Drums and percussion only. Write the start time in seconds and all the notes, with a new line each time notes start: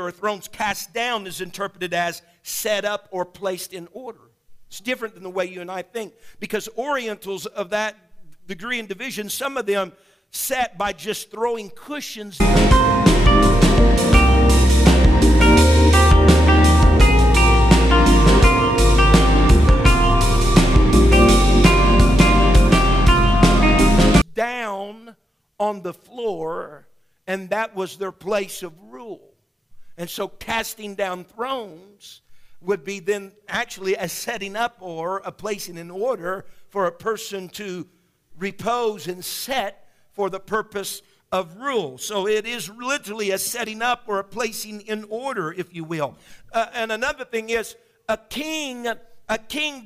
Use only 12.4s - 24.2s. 12.56 snare
12.71 kick, closed hi-hat
13.06 snare, closed hi-hat
13.26 kick
13.42 closed hi-hat
13.62 snare, closed hi-hat
13.78 kick
13.98 closed hi-hat
14.13 kick, closed hi-hat
14.50 closed hi-hat
14.70 closed hi-hat
14.86 snare, closed hi-hat
15.05 kick
15.22 closed hi-hat
15.41 closed hi-hat
15.57 closed hi-hat
15.93 closed hi-hat
16.11 kick
16.28 snare, closed hi-hat
16.64 closed hi-hat
16.83 kick
17.00 kick, closed hi-hat
17.19 closed hi-hat
17.34 closed hi-hat
17.71 snare, closed hi-hat
18.06 closed hi-hat
18.26 snare
18.42 kick, closed hi-hat
18.78 closed hi-hat
19.14 snare, closed hi-hat
19.49 kick, closed hi-hat
19.69 kick
19.85 kick, closed hi-hat
20.21 closed hi-hat
20.41 closed hi-hat
20.56 snare, closed hi-hat
20.76 kick
20.93 closed hi-hat
21.12 closed hi-hat
21.29 closed hi-hat
21.64 snare, closed hi-hat
22.00 kick, closed hi-hat
22.19 snare, closed hi-hat
22.55 kick, closed hi-hat
22.72 snare, closed hi-hat
23.07 kick, closed hi-hat
23.43 snare, closed hi-hat
23.79 closed hi-hat
23.99 snare
24.14 snare, closed hi-hat